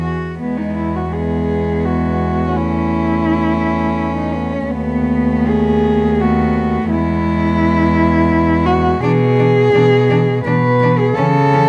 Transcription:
cello
Already playing: E2 G#4
0.00 F#4
0.39 E2 G#3 B3
0.58 D#4
0.77 E4
0.96 F#4
1.12 G#3 B3 G#4
1.85 F#4
2.55 A3 C#4 E4
4.17 D#4
4.35 B3
4.52 C#4
4.69 D#2 A3 B3
5.48 G#4
6.18 A3 B3 F#4
6.89 E2 G#3 B3 E4
8.66 F#4
9.01 B2 E3 D4 G#4
9.36 E3 D4
9.72 B2 E3 D4
10.08 E3 D4
10.44 B2 E3 D4 B4
10.80 E3 D4
10.98 G#4
11.15 C#3 E3 C#4 A4
11.53 E3 C#4

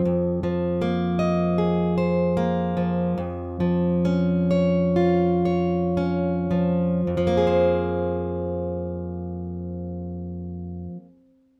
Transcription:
steel-string acoustic guitar
Already playing: F3
0.05 F2
0.43 F3
0.82 A#3
1.19 D#5
1.58 G#4
1.98 C5
2.37 A#3
2.77 F3
3.18 F2
3.60 F3
4.05 C#4
4.51 C#5
4.96 F4
5.45 C#5
5.97 C#4
6.51 F3
7.07 F2
7.17 F3
7.27 A#3
7.37 G#4
7.47 C5

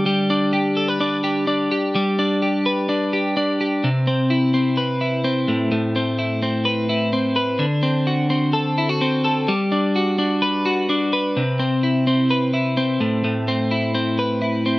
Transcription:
clean electric guitar
Already playing: D3 D4
0.06 G3
0.30 D4
0.53 G4
0.77 A4
0.88 B4
1.01 D4
1.24 G4
1.47 D4
1.72 G4
1.95 G3
2.19 D4
2.42 G4
2.66 B4
2.89 D4
3.13 G4
3.37 D4
3.61 G4
3.84 C3
4.07 C4
4.30 E4
4.54 C4
4.77 B4
5.01 E4
5.24 C4
5.48 A2
5.72 A2
5.96 C4
6.19 E4
6.43 C4
6.65 B4
6.89 E4
7.13 C4
7.36 B4
7.59 D3
7.83 C4
8.07 F#4
8.30 C4
8.53 A4
8.78 E4
8.89 F#4
9.01 C4
9.24 A4
9.48 G3
9.72 D4
9.96 F#4
10.19 D4
10.42 B4
10.65 F#4
10.89 D4
11.13 B4
11.37 C3
11.59 C4
11.83 E4
12.07 C4
12.31 B4
12.54 E4
12.77 C4
13.01 A2
13.24 A2
13.48 C4
13.71 E4
13.95 C4
14.19 B4
14.42 E4
14.66 C4

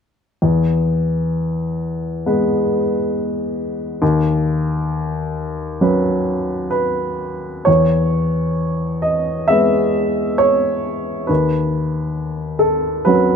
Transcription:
upright piano
0.42 E2
2.26 G#3 B3 B4
4.02 D#2
5.81 F#3 C#4 B4
6.71 B4
7.65 E2 C#5
9.02 D#5
9.48 G#3 B3 B4 E5
10.38 C#5
11.27 D#2 B4
12.59 A4
13.05 F#3 C#4 F#4 B4

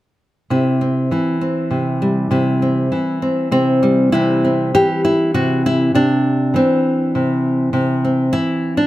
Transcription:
nylon-string guitar
0.50 C3 E4
0.81 C4
1.11 E3 E4
1.41 C4
1.71 C3
2.02 G3
2.31 C3 E4
2.62 C4
2.92 E3 E4
3.22 C4
3.51 C3 C4
3.83 G3
4.12 C3 E3 G3 C4 E4
4.45 C4
4.75 E3 G4
5.05 E4
5.34 C3 F#4
5.66 E4
5.95 C3 D4
6.54 E3 C4
7.15 C3
7.73 C3
8.05 C4
8.33 E3 E4
8.77 D4

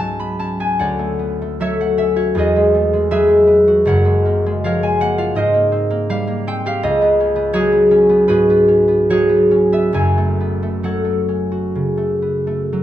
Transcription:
harp
Already playing: C#2 G#2 B3 F#4 G#4 B4 C#5 G#5
0.00 F#3 A5
0.19 B3 B5
0.39 C#4 A5
0.60 B3 G#5
0.79 D2 C#5 D5 F#5
0.99 A3
1.19 B3
1.42 A3
1.60 F#3 A4 C#5 E5
1.80 A3 F#5
1.97 C#4 E5
2.16 F#4 C#5
2.35 E2 G#4 B4
2.39 D#5
2.56 G#3
2.74 A3
2.93 G#3
3.11 F#3 G#4 B4 E5
3.28 G#3
3.47 B3
3.68 F#4
3.85 F#1 F#2 A#4 C#5 F#5
4.05 G#3
4.25 A#3
4.46 G#3
4.64 F3 A#4 C#5 F5
4.83 G#3 G#5
5.00 A#3 F#5
5.18 F4 F5
5.35 G#2 A#4 C5 D#5
5.54 A#3
5.72 C4
5.90 A#3
6.10 G3 F5
6.27 A#3
6.47 C4 G5
6.66 G4 F5
6.83 C#2 D#5
7.02 B3
7.20 C#4
7.36 B3
7.53 F#3 F#4 G#4 C#5
7.72 B3
7.91 C#4
8.09 B3
8.28 G#2 F#4 G#4 B4
8.50 B3
8.68 C#4
8.88 B3
9.10 F#3 F#4 G#4 C#5
9.29 B3
9.51 C#4
9.72 B3 E5
9.93 F#1 F#2 C#5 G#5
10.17 A3
10.41 B3
10.63 A3
10.83 F#3 A4 C#5 F#5
11.04 A3
11.29 C#4
11.52 F#4
11.75 C#3
11.97 A3
12.22 B3
12.47 A3
12.73 F#3

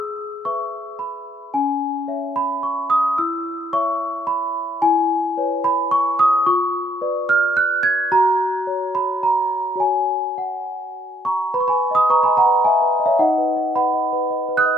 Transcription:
celesta
Already playing: G#4 E6
0.45 B4 E5 C#6
0.99 B5
1.54 C#4 G#5
2.08 C#5 E5
2.36 B5
2.63 C#6
2.90 D#6
3.18 E4 E6
3.73 C#5 E5 C#6
4.27 B5
4.82 E4 G#5
5.37 B4 C#5
5.64 B5
5.91 C#6
6.19 D#6
6.46 F4 C#6
7.01 B4 D5
7.29 F6
7.57 F#6
7.83 G#6
8.12 F#4 A#5
8.67 C#5
8.95 B5
9.23 A#5
9.76 F#4 C#5
9.80 G#5
10.38 F#5
11.25 A#5 C#6
11.54 B4 B5
11.60 C#6
11.68 G#5 B5
11.73 B4
11.91 D#5 D#6
11.97 B5
12.10 B4 A#5 C#6
12.23 G#5 B5
12.28 D#5
12.37 F#5 A#5
12.46 B4
12.64 D#5 E5 G#5
12.82 B4
13.00 D#5
13.06 C#5 E5
13.19 D#4 D#5 F#5
13.38 B4
13.57 D#5
13.76 B4 F#5 B5
13.94 D#5
14.13 B4
14.30 D#5
14.49 B4
14.57 D#6 F#6
14.66 D#5

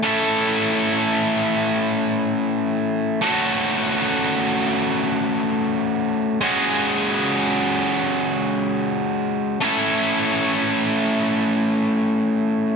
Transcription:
distorted electric guitar
0.03 A3 C#4 E4 A4
3.22 A3 C#4 F#4 A4
6.41 G#3 C#4 F#4 G#4
9.60 A3 C#4 E4 A4

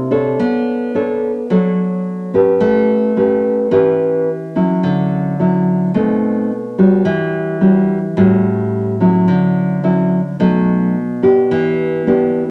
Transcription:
nylon-string guitar
Already playing: C3
0.11 D4 A4 C#5
0.40 B3
0.95 D4 A4 C#5
1.50 F#3 D4 A4 C#5
2.34 C#4 G4 B4
2.60 A3
3.17 C#4 G4 B4
3.71 E3 C#4 G4 B4
4.55 F#3 C#4 E4
4.83 D3
5.39 F#3 C#4 E4
5.94 B2 A3 C4 D#4
6.78 G3 D4 F#4
7.05 E3
7.61 G3 D4 F#4
8.17 A2 G3 C#4 F#4
9.00 F#3 C#4 E4
9.28 D3
9.83 F#3 C#4 E4
10.39 B2 F#3 A3 D#4
11.22 B3 D4 G4
11.51 E3
12.07 B3 D4 G4

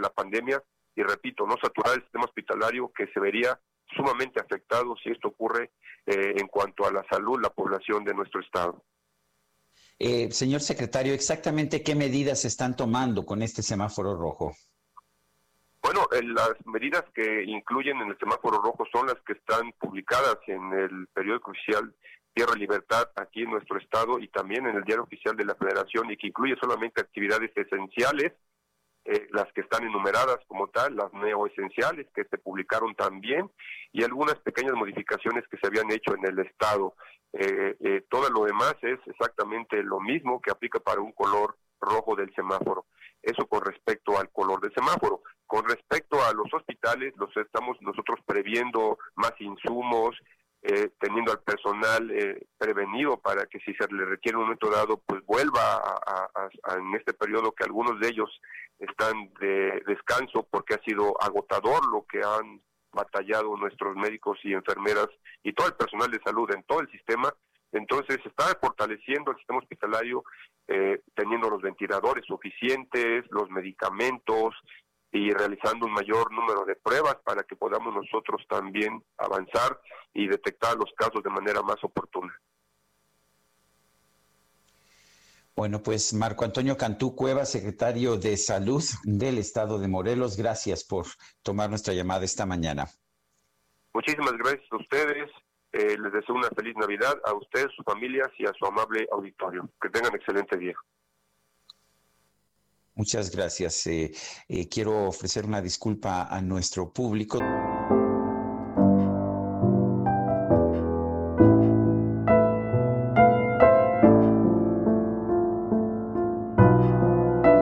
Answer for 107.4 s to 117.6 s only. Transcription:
upright piano
Already playing: A1 A2 A3 C4 G4 C5 G5 A5
107.90 A3 C4 G4
108.77 G1 G2
109.61 B2 G3 F4
110.06 G5
110.28 E5
110.50 E1 E2 D5
111.38 A1 A2 E4 B4
111.85 E3
112.27 A3 B4 E5
112.73 B2
113.16 A3 B4 F5
113.60 C5 E5
114.03 A1 A2 A4 D5
114.44 F3
114.86 A3
115.29 F4
115.71 A3
116.15 F4
116.58 B1 B2 F4 B4
117.02 F3
117.44 D4 B4 E5

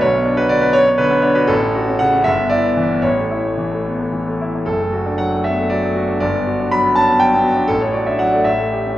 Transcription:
grand piano
0.01 B1 C#5
0.14 B3
0.25 D4
0.37 F#4 B4
0.49 D3 D5
0.61 B3 B4
0.73 C#4 C#5
0.87 B3
0.98 D3 B4
1.10 B3
1.22 D4 C#5
1.35 F#4 B4
1.47 A1 A4
1.62 C#4
1.75 F#4
1.88 C#4
1.99 C#3 F#5
2.13 C#4
2.24 G1 E5
2.37 B3
2.50 E4 D5
2.63 B3
2.77 E3
2.90 B3
3.02 A1 C#5
3.18 A3
3.31 E4
3.44 A3
3.57 E3
3.72 A3
3.85 B3
3.99 A3
4.12 E3
4.27 A3
4.41 E4
4.55 A3
4.66 F#1 A4
4.80 A3
4.93 F#4
5.06 D4
5.18 F#3 F#5
5.32 A3
5.44 B3 E5
5.57 A3
5.70 F#3 D5
5.83 A3
5.96 F#4
6.08 D4
6.20 G1 D5
6.35 B3
6.47 F#4
6.59 D4
6.71 F#3 B5
6.84 B3
6.95 C#4 A5
7.08 B3
7.20 F#3 G5
7.33 B3
7.44 F#4
7.56 D4
7.68 A1 A4
7.81 A3 C#5
7.93 F#4 D5
8.06 D4 E5
8.19 F#3 F#5
8.33 A3 D5
8.45 A1 E5
8.59 A3
8.72 G4
8.86 C#4

